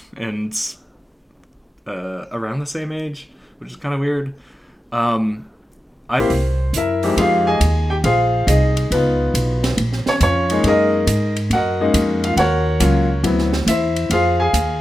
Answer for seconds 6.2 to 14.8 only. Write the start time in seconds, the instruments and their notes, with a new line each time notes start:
Already playing: upright piano C5
6.30 upright bass C2, kick, open hi-hat
6.73 upright bass F#2, upright piano E4 A#4, closed hi-hat
6.77 upright piano E5
7.03 upright piano F2 G#3 C4 D#4 G4, open hi-hat
7.17 upright bass F2, upright piano F4 G#4 C5 F5, kick, ride
7.47 upright piano G#4 D#5 G#5
7.60 upright bass D#2, kick, hi-hat pedal, ride
7.90 upright piano G4 G5
8.04 upright bass A#1, upright piano F4 G#4 C5 F5, kick, ride
8.47 upright bass C2, upright piano D#4 G#4 D#5, kick, hi-hat pedal, ride
8.77 ride
8.91 upright bass C#2, upright piano B3 D#4 F4 B4, kick, ride
9.34 upright bass B1, kick, hi-hat pedal, ride
9.64 snare, ride
9.77 upright bass A#1, kick, ride
9.92 snare
10.06 upright piano C#5, muted upright bass stroke, snare
10.10 upright piano C#4
10.21 upright bass F2, upright piano C#4 F4 C#5, kick, hi-hat pedal, ride
10.50 upright piano G#3 A#3 C#4 D#4, ride
10.64 upright bass F#2, upright piano D#4 G#4 A#4, kick, ride
10.68 upright piano D#5
11.07 upright bass G#2, kick, hi-hat pedal, ride
11.36 ride
11.50 upright bass F#2, upright piano F#5, kick, ride
11.54 upright piano F#4 A#4 D#5
11.81 upright piano G#3 A#3 C#4 D#4
11.94 upright bass F2, kick, hi-hat pedal, ride
12.24 upright piano F4 F5, ride
12.34 upright bass D#2, upright piano F5 F#5, kick, ride
12.39 upright piano F#4 A#4 C#5
12.80 upright bass C#2, upright piano F#3 A#3 C#4 F4, kick, hi-hat pedal, ride
13.23 upright bass D2, upright piano F#3 B3 C4 E4, kick, ride
13.38 snare
13.53 snare
13.67 upright bass E2, upright piano E4 C5 E5, kick, hi-hat pedal, ride
13.96 ride
14.10 upright bass F2, upright piano F4 G#4 C5 F5, kick, ride
14.40 upright piano G#4 F5 G#5
14.53 upright bass D#2, kick, hi-hat pedal, ride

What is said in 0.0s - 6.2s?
and uh, around the same age, which is kind of weird. Um, I